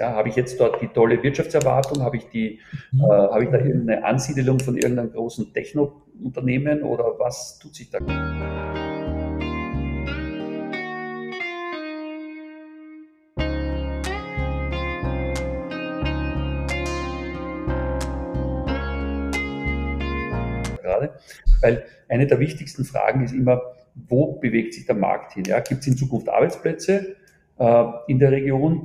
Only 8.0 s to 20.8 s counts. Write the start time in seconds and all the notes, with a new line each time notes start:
Already playing: G#3 C4 F4
8.07 D#2 D#3 G3 C#4 D#4 A#4
8.40 G3 C#4 D#4 A#4
8.56 G3 C#4 D#4 A#4
8.74 D#4 G4
9.07 D#2 C#4
9.40 A#3 F4
9.73 C#2 C#4
10.07 A#3 D#4
10.40 G4
10.73 F#4
11.32 F#4
11.40 F4
11.72 D#4
13.37 C#2 C#3 F3 C#4 D#4 C5
13.72 F3
14.04 D#4 G#4, clap
14.37 C#2 C4
14.71 F3 F4
15.03 C2 F3 C4 C#4 D#4 C5
15.36 F3, clap
15.71 C4 D#4
16.01 C#2 F3 C#4 D#4 C5
16.05 D#4
16.35 C#2 F3
16.69 C#4 F4, clap
16.86 D#4
17.02 C4
17.35 F3
17.67 C2 F3 C4 C#4 D#4 C5
18.01 F3, clap
18.34 C2 C4
18.66 C#2 C#3 G#3 C#4 F4 A#4
19.01 G#3
19.34 F4 G#4, clap
19.65 C#2 A#3
20.00 G#3 F4
20.31 A#1 G#3 A#3 C#4 F4 A#4
20.65 G#3, clap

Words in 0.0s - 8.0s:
Ja, habe ich jetzt dort die tolle Wirtschaftserwartung? Habe ich die, mhm. äh, habe ich da irgendeine Ansiedelung von irgendeinem großen Techno-Unternehmen oder was tut sich da